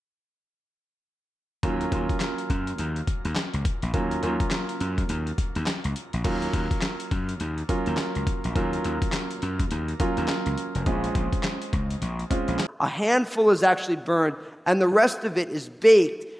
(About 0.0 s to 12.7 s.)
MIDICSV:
0, 0, Header, 1, 5, 480
1, 0, Start_track
1, 0, Tempo, 576923
1, 1358, Time_signature, 4, 2, 24, 8
1, 10540, End_track
2, 0, Start_track
2, 0, Title_t, "Grand piano"
2, 0, Program_c, 0, 0
2, 1357, Note_on_c, 0, 54, 85
2, 1361, Note_on_c, 0, 58, 74
2, 1363, Note_on_c, 0, 61, 78
2, 1368, Note_on_c, 0, 65, 90
2, 1500, Control_c, 0, 64, 127
2, 1553, Note_off_c, 0, 54, 0
2, 1555, Note_off_c, 0, 58, 0
2, 1556, Note_off_c, 0, 61, 0
2, 1559, Note_off_c, 0, 65, 0
2, 1597, Note_on_c, 0, 54, 77
2, 1601, Note_on_c, 0, 58, 67
2, 1604, Note_on_c, 0, 61, 67
2, 1607, Note_on_c, 0, 65, 90
2, 2337, Note_off_c, 0, 54, 0
2, 2338, Note_off_c, 0, 58, 0
2, 2340, Note_off_c, 0, 61, 0
2, 2342, Note_off_c, 0, 65, 0
2, 3276, Note_on_c, 0, 54, 82
2, 3279, Note_on_c, 0, 58, 76
2, 3283, Note_on_c, 0, 61, 80
2, 3286, Note_on_c, 0, 65, 89
2, 3472, Note_off_c, 0, 54, 0
2, 3474, Note_off_c, 0, 58, 0
2, 3476, Note_off_c, 0, 61, 0
2, 3478, Note_off_c, 0, 65, 0
2, 3518, Note_on_c, 0, 54, 77
2, 3521, Note_on_c, 0, 58, 77
2, 3524, Note_on_c, 0, 61, 74
2, 3527, Note_on_c, 0, 65, 86
2, 4257, Note_off_c, 0, 54, 0
2, 4259, Note_off_c, 0, 58, 0
2, 4260, Note_off_c, 0, 61, 0
2, 4262, Note_off_c, 0, 65, 0
2, 5193, Note_on_c, 0, 54, 87
2, 5197, Note_on_c, 0, 58, 75
2, 5200, Note_on_c, 0, 61, 74
2, 5203, Note_on_c, 0, 65, 96
2, 5208, Control_c, 0, 64, 0
2, 5360, Control_c, 0, 64, 127
2, 5935, Note_off_c, 0, 54, 0
2, 5937, Note_off_c, 0, 58, 0
2, 5938, Note_off_c, 0, 61, 0
2, 5940, Note_off_c, 0, 65, 0
2, 6396, Note_on_c, 0, 54, 82
2, 6399, Note_on_c, 0, 58, 77
2, 6403, Note_on_c, 0, 61, 76
2, 6406, Note_on_c, 0, 65, 91
2, 6964, Note_off_c, 0, 54, 0
2, 6965, Note_off_c, 0, 58, 0
2, 6967, Note_off_c, 0, 61, 0
2, 6969, Note_off_c, 0, 65, 0
2, 7116, Note_on_c, 0, 54, 85
2, 7119, Note_on_c, 0, 58, 80
2, 7123, Note_on_c, 0, 61, 76
2, 7126, Note_on_c, 0, 65, 94
2, 7856, Note_off_c, 0, 54, 0
2, 7857, Note_off_c, 0, 58, 0
2, 7859, Note_off_c, 0, 61, 0
2, 7861, Note_off_c, 0, 65, 0
2, 8317, Note_on_c, 0, 54, 79
2, 8320, Note_on_c, 0, 58, 74
2, 8323, Note_on_c, 0, 61, 74
2, 8326, Note_on_c, 0, 65, 93
2, 8884, Note_off_c, 0, 54, 0
2, 8886, Note_off_c, 0, 58, 0
2, 8887, Note_off_c, 0, 61, 0
2, 8889, Note_off_c, 0, 65, 0
2, 9037, Note_on_c, 0, 56, 92
2, 9039, Note_on_c, 0, 60, 78
2, 9043, Note_on_c, 0, 61, 77
2, 9046, Note_on_c, 0, 65, 87
2, 9047, Control_c, 0, 64, 0
2, 9190, Control_c, 0, 64, 127
2, 9777, Note_off_c, 0, 56, 0
2, 9778, Note_off_c, 0, 60, 0
2, 9780, Note_off_c, 0, 61, 0
2, 9781, Note_off_c, 0, 65, 0
2, 10236, Note_on_c, 0, 56, 83
2, 10240, Note_on_c, 0, 60, 78
2, 10243, Note_on_c, 0, 61, 80
2, 10246, Note_on_c, 0, 65, 88
2, 10540, Note_off_c, 0, 56, 0
2, 10540, Note_off_c, 0, 60, 0
2, 10540, Note_off_c, 0, 61, 0
2, 10540, Note_off_c, 0, 65, 0
2, 10540, End_track
3, 0, Start_track
3, 0, Title_t, "Slap bass"
3, 0, Program_c, 1, 36
3, 1359, Note_on_c, 1, 39, 102
3, 1537, Note_off_c, 1, 39, 0
3, 1599, Note_on_c, 1, 39, 91
3, 1706, Note_off_c, 1, 39, 0
3, 2080, Note_on_c, 1, 42, 80
3, 2257, Note_off_c, 1, 42, 0
3, 2321, Note_on_c, 1, 39, 90
3, 2498, Note_off_c, 1, 39, 0
3, 2704, Note_on_c, 1, 39, 83
3, 2774, Note_off_c, 1, 39, 0
3, 2944, Note_on_c, 1, 37, 76
3, 3014, Note_off_c, 1, 37, 0
3, 3184, Note_on_c, 1, 34, 99
3, 3254, Note_off_c, 1, 34, 0
3, 3278, Note_on_c, 1, 39, 94
3, 3456, Note_off_c, 1, 39, 0
3, 3520, Note_on_c, 1, 39, 92
3, 3627, Note_off_c, 1, 39, 0
3, 4000, Note_on_c, 1, 42, 90
3, 4177, Note_off_c, 1, 42, 0
3, 4239, Note_on_c, 1, 39, 101
3, 4416, Note_off_c, 1, 39, 0
3, 4626, Note_on_c, 1, 39, 82
3, 4695, Note_off_c, 1, 39, 0
3, 4865, Note_on_c, 1, 37, 83
3, 4935, Note_off_c, 1, 37, 0
3, 5105, Note_on_c, 1, 34, 84
3, 5174, Note_off_c, 1, 34, 0
3, 5199, Note_on_c, 1, 39, 107
3, 5376, Note_off_c, 1, 39, 0
3, 5438, Note_on_c, 1, 39, 93
3, 5546, Note_off_c, 1, 39, 0
3, 5920, Note_on_c, 1, 42, 89
3, 6097, Note_off_c, 1, 42, 0
3, 6161, Note_on_c, 1, 39, 90
3, 6338, Note_off_c, 1, 39, 0
3, 6548, Note_on_c, 1, 39, 81
3, 6616, Note_off_c, 1, 39, 0
3, 6789, Note_on_c, 1, 37, 79
3, 6857, Note_off_c, 1, 37, 0
3, 7028, Note_on_c, 1, 34, 100
3, 7097, Note_off_c, 1, 34, 0
3, 7120, Note_on_c, 1, 39, 92
3, 7297, Note_off_c, 1, 39, 0
3, 7363, Note_on_c, 1, 39, 91
3, 7469, Note_off_c, 1, 39, 0
3, 7842, Note_on_c, 1, 42, 85
3, 8018, Note_off_c, 1, 42, 0
3, 8082, Note_on_c, 1, 39, 94
3, 8258, Note_off_c, 1, 39, 0
3, 8467, Note_on_c, 1, 39, 87
3, 8536, Note_off_c, 1, 39, 0
3, 8705, Note_on_c, 1, 37, 82
3, 8774, Note_off_c, 1, 37, 0
3, 8945, Note_on_c, 1, 29, 99
3, 9015, Note_off_c, 1, 29, 0
3, 9040, Note_on_c, 1, 34, 96
3, 9217, Note_off_c, 1, 34, 0
3, 9279, Note_on_c, 1, 34, 86
3, 9386, Note_off_c, 1, 34, 0
3, 9761, Note_on_c, 1, 37, 91
3, 9938, Note_off_c, 1, 37, 0
3, 9999, Note_on_c, 1, 34, 104
3, 10177, Note_off_c, 1, 34, 0
3, 10385, Note_on_c, 1, 34, 88
3, 10455, Note_off_c, 1, 34, 0
3, 10540, End_track
4, 0, Start_track
4, 0, Title_t, "Muted slap bass strokes"
4, 2799, Note_on_c, 9, 29, 41
4, 2882, Note_off_c, 9, 29, 0
4, 4720, Note_on_c, 9, 29, 42
4, 4803, Note_off_c, 9, 29, 0
4, 6643, Note_on_c, 9, 29, 42
4, 6726, Note_off_c, 9, 29, 0
4, 8560, Note_on_c, 9, 29, 44
4, 8643, Note_off_c, 9, 29, 0
4, 10479, Note_on_c, 9, 29, 46
4, 10540, Note_off_c, 9, 29, 0
4, 10540, End_track
5, 0, Start_track
5, 0, Title_t, "Drums"
5, 1357, Note_on_c, 9, 42, 62
5, 1358, Note_on_c, 9, 36, 108
5, 1441, Note_off_c, 9, 36, 0
5, 1441, Note_off_c, 9, 42, 0
5, 1504, Note_on_c, 9, 42, 52
5, 1587, Note_off_c, 9, 42, 0
5, 1597, Note_on_c, 9, 36, 86
5, 1598, Note_on_c, 9, 42, 68
5, 1680, Note_off_c, 9, 36, 0
5, 1681, Note_off_c, 9, 42, 0
5, 1742, Note_on_c, 9, 36, 95
5, 1744, Note_on_c, 9, 42, 49
5, 1826, Note_off_c, 9, 36, 0
5, 1828, Note_off_c, 9, 42, 0
5, 1832, Note_on_c, 9, 39, 89
5, 1837, Note_on_c, 9, 38, 107
5, 1838, Note_on_c, 9, 42, 78
5, 1915, Note_off_c, 9, 39, 0
5, 1920, Note_off_c, 9, 38, 0
5, 1921, Note_off_c, 9, 42, 0
5, 1984, Note_on_c, 9, 42, 57
5, 2067, Note_off_c, 9, 42, 0
5, 2078, Note_on_c, 9, 36, 81
5, 2079, Note_on_c, 9, 42, 54
5, 2162, Note_off_c, 9, 36, 0
5, 2162, Note_off_c, 9, 42, 0
5, 2224, Note_on_c, 9, 42, 55
5, 2307, Note_off_c, 9, 42, 0
5, 2317, Note_on_c, 9, 42, 69
5, 2400, Note_off_c, 9, 42, 0
5, 2464, Note_on_c, 9, 42, 42
5, 2548, Note_off_c, 9, 42, 0
5, 2558, Note_on_c, 9, 36, 89
5, 2558, Note_on_c, 9, 42, 68
5, 2641, Note_off_c, 9, 36, 0
5, 2641, Note_off_c, 9, 42, 0
5, 2703, Note_on_c, 9, 42, 47
5, 2786, Note_off_c, 9, 42, 0
5, 2793, Note_on_c, 9, 39, 91
5, 2797, Note_on_c, 9, 38, 111
5, 2797, Note_on_c, 9, 42, 72
5, 2876, Note_off_c, 9, 39, 0
5, 2880, Note_off_c, 9, 38, 0
5, 2880, Note_off_c, 9, 42, 0
5, 2941, Note_on_c, 9, 42, 55
5, 3025, Note_off_c, 9, 42, 0
5, 3037, Note_on_c, 9, 36, 97
5, 3038, Note_on_c, 9, 42, 65
5, 3120, Note_off_c, 9, 36, 0
5, 3121, Note_off_c, 9, 42, 0
5, 3182, Note_on_c, 9, 42, 52
5, 3265, Note_off_c, 9, 42, 0
5, 3275, Note_on_c, 9, 42, 59
5, 3277, Note_on_c, 9, 36, 101
5, 3358, Note_off_c, 9, 42, 0
5, 3360, Note_off_c, 9, 36, 0
5, 3422, Note_on_c, 9, 42, 49
5, 3506, Note_off_c, 9, 42, 0
5, 3517, Note_on_c, 9, 42, 68
5, 3600, Note_off_c, 9, 42, 0
5, 3662, Note_on_c, 9, 36, 94
5, 3663, Note_on_c, 9, 42, 51
5, 3745, Note_off_c, 9, 36, 0
5, 3746, Note_off_c, 9, 42, 0
5, 3751, Note_on_c, 9, 39, 91
5, 3755, Note_on_c, 9, 38, 109
5, 3756, Note_on_c, 9, 42, 78
5, 3834, Note_off_c, 9, 39, 0
5, 3839, Note_off_c, 9, 38, 0
5, 3840, Note_off_c, 9, 42, 0
5, 3902, Note_on_c, 9, 42, 60
5, 3986, Note_off_c, 9, 42, 0
5, 3998, Note_on_c, 9, 42, 55
5, 4081, Note_off_c, 9, 42, 0
5, 4142, Note_on_c, 9, 36, 85
5, 4143, Note_on_c, 9, 42, 52
5, 4226, Note_off_c, 9, 36, 0
5, 4226, Note_off_c, 9, 42, 0
5, 4236, Note_on_c, 9, 42, 73
5, 4319, Note_off_c, 9, 42, 0
5, 4383, Note_on_c, 9, 42, 40
5, 4467, Note_off_c, 9, 42, 0
5, 4477, Note_on_c, 9, 36, 84
5, 4477, Note_on_c, 9, 42, 67
5, 4560, Note_off_c, 9, 42, 0
5, 4561, Note_off_c, 9, 36, 0
5, 4621, Note_on_c, 9, 42, 47
5, 4704, Note_off_c, 9, 42, 0
5, 4713, Note_on_c, 9, 39, 92
5, 4718, Note_on_c, 9, 38, 106
5, 4718, Note_on_c, 9, 42, 75
5, 4796, Note_off_c, 9, 39, 0
5, 4801, Note_off_c, 9, 38, 0
5, 4801, Note_off_c, 9, 42, 0
5, 4861, Note_on_c, 9, 42, 57
5, 4944, Note_off_c, 9, 42, 0
5, 4958, Note_on_c, 9, 42, 64
5, 5041, Note_off_c, 9, 42, 0
5, 5102, Note_on_c, 9, 42, 54
5, 5185, Note_off_c, 9, 42, 0
5, 5196, Note_on_c, 9, 42, 62
5, 5196, Note_on_c, 9, 49, 81
5, 5197, Note_on_c, 9, 36, 108
5, 5279, Note_off_c, 9, 42, 0
5, 5279, Note_off_c, 9, 49, 0
5, 5280, Note_off_c, 9, 36, 0
5, 5343, Note_on_c, 9, 42, 51
5, 5426, Note_off_c, 9, 42, 0
5, 5437, Note_on_c, 9, 36, 93
5, 5437, Note_on_c, 9, 42, 72
5, 5520, Note_off_c, 9, 36, 0
5, 5520, Note_off_c, 9, 42, 0
5, 5582, Note_on_c, 9, 36, 98
5, 5584, Note_on_c, 9, 42, 51
5, 5665, Note_off_c, 9, 36, 0
5, 5667, Note_off_c, 9, 42, 0
5, 5670, Note_on_c, 9, 39, 86
5, 5675, Note_on_c, 9, 38, 117
5, 5676, Note_on_c, 9, 42, 82
5, 5754, Note_off_c, 9, 39, 0
5, 5758, Note_off_c, 9, 38, 0
5, 5759, Note_off_c, 9, 42, 0
5, 5823, Note_on_c, 9, 42, 62
5, 5906, Note_off_c, 9, 42, 0
5, 5918, Note_on_c, 9, 36, 85
5, 5919, Note_on_c, 9, 42, 54
5, 6002, Note_off_c, 9, 36, 0
5, 6002, Note_off_c, 9, 42, 0
5, 6063, Note_on_c, 9, 42, 55
5, 6146, Note_off_c, 9, 42, 0
5, 6156, Note_on_c, 9, 42, 67
5, 6239, Note_off_c, 9, 42, 0
5, 6305, Note_on_c, 9, 42, 40
5, 6388, Note_off_c, 9, 42, 0
5, 6398, Note_on_c, 9, 42, 73
5, 6399, Note_on_c, 9, 36, 88
5, 6481, Note_off_c, 9, 42, 0
5, 6482, Note_off_c, 9, 36, 0
5, 6541, Note_on_c, 9, 42, 46
5, 6624, Note_off_c, 9, 42, 0
5, 6632, Note_on_c, 9, 39, 88
5, 6637, Note_on_c, 9, 38, 106
5, 6637, Note_on_c, 9, 42, 80
5, 6715, Note_off_c, 9, 39, 0
5, 6720, Note_off_c, 9, 38, 0
5, 6720, Note_off_c, 9, 42, 0
5, 6783, Note_on_c, 9, 42, 52
5, 6866, Note_off_c, 9, 42, 0
5, 6879, Note_on_c, 9, 36, 91
5, 6880, Note_on_c, 9, 42, 67
5, 6962, Note_off_c, 9, 36, 0
5, 6963, Note_off_c, 9, 42, 0
5, 7024, Note_on_c, 9, 42, 50
5, 7107, Note_off_c, 9, 42, 0
5, 7118, Note_on_c, 9, 42, 64
5, 7119, Note_on_c, 9, 36, 105
5, 7202, Note_off_c, 9, 36, 0
5, 7202, Note_off_c, 9, 42, 0
5, 7265, Note_on_c, 9, 42, 53
5, 7348, Note_off_c, 9, 42, 0
5, 7359, Note_on_c, 9, 42, 67
5, 7442, Note_off_c, 9, 42, 0
5, 7503, Note_on_c, 9, 36, 96
5, 7504, Note_on_c, 9, 42, 54
5, 7586, Note_off_c, 9, 36, 0
5, 7587, Note_off_c, 9, 42, 0
5, 7591, Note_on_c, 9, 39, 96
5, 7596, Note_on_c, 9, 38, 108
5, 7597, Note_on_c, 9, 42, 85
5, 7674, Note_off_c, 9, 39, 0
5, 7679, Note_off_c, 9, 38, 0
5, 7680, Note_off_c, 9, 42, 0
5, 7743, Note_on_c, 9, 42, 60
5, 7826, Note_off_c, 9, 42, 0
5, 7838, Note_on_c, 9, 42, 58
5, 7921, Note_off_c, 9, 42, 0
5, 7983, Note_on_c, 9, 36, 80
5, 7983, Note_on_c, 9, 42, 56
5, 8066, Note_off_c, 9, 36, 0
5, 8066, Note_off_c, 9, 42, 0
5, 8076, Note_on_c, 9, 42, 73
5, 8159, Note_off_c, 9, 42, 0
5, 8224, Note_on_c, 9, 42, 42
5, 8307, Note_off_c, 9, 42, 0
5, 8317, Note_on_c, 9, 42, 68
5, 8319, Note_on_c, 9, 36, 88
5, 8401, Note_off_c, 9, 42, 0
5, 8402, Note_off_c, 9, 36, 0
5, 8462, Note_on_c, 9, 42, 46
5, 8545, Note_off_c, 9, 42, 0
5, 8553, Note_on_c, 9, 39, 96
5, 8558, Note_on_c, 9, 38, 113
5, 8558, Note_on_c, 9, 42, 73
5, 8636, Note_off_c, 9, 39, 0
5, 8641, Note_off_c, 9, 38, 0
5, 8641, Note_off_c, 9, 42, 0
5, 8702, Note_on_c, 9, 42, 54
5, 8785, Note_off_c, 9, 42, 0
5, 8799, Note_on_c, 9, 42, 62
5, 8882, Note_off_c, 9, 42, 0
5, 8944, Note_on_c, 9, 42, 54
5, 9027, Note_off_c, 9, 42, 0
5, 9037, Note_on_c, 9, 42, 59
5, 9038, Note_on_c, 9, 36, 110
5, 9120, Note_off_c, 9, 42, 0
5, 9121, Note_off_c, 9, 36, 0
5, 9184, Note_on_c, 9, 42, 50
5, 9267, Note_off_c, 9, 42, 0
5, 9278, Note_on_c, 9, 36, 95
5, 9278, Note_on_c, 9, 42, 68
5, 9361, Note_off_c, 9, 36, 0
5, 9361, Note_off_c, 9, 42, 0
5, 9423, Note_on_c, 9, 36, 92
5, 9425, Note_on_c, 9, 42, 51
5, 9506, Note_off_c, 9, 36, 0
5, 9508, Note_off_c, 9, 42, 0
5, 9512, Note_on_c, 9, 39, 92
5, 9517, Note_on_c, 9, 38, 110
5, 9518, Note_on_c, 9, 42, 78
5, 9595, Note_off_c, 9, 39, 0
5, 9600, Note_off_c, 9, 38, 0
5, 9601, Note_off_c, 9, 42, 0
5, 9665, Note_on_c, 9, 42, 56
5, 9748, Note_off_c, 9, 42, 0
5, 9759, Note_on_c, 9, 36, 85
5, 9759, Note_on_c, 9, 42, 57
5, 9842, Note_off_c, 9, 36, 0
5, 9843, Note_off_c, 9, 42, 0
5, 9905, Note_on_c, 9, 42, 58
5, 9988, Note_off_c, 9, 42, 0
5, 9999, Note_on_c, 9, 42, 72
5, 10082, Note_off_c, 9, 42, 0
5, 10146, Note_on_c, 9, 42, 41
5, 10229, Note_off_c, 9, 42, 0
5, 10239, Note_on_c, 9, 36, 85
5, 10239, Note_on_c, 9, 42, 75
5, 10322, Note_off_c, 9, 36, 0
5, 10322, Note_off_c, 9, 42, 0
5, 10383, Note_on_c, 9, 42, 50
5, 10466, Note_off_c, 9, 42, 0
5, 10475, Note_on_c, 9, 39, 87
5, 10480, Note_on_c, 9, 38, 112
5, 10480, Note_on_c, 9, 42, 82
5, 10540, Note_off_c, 9, 38, 0
5, 10540, Note_off_c, 9, 39, 0
5, 10540, Note_off_c, 9, 42, 0
5, 10540, End_track
0, 0, End_of_file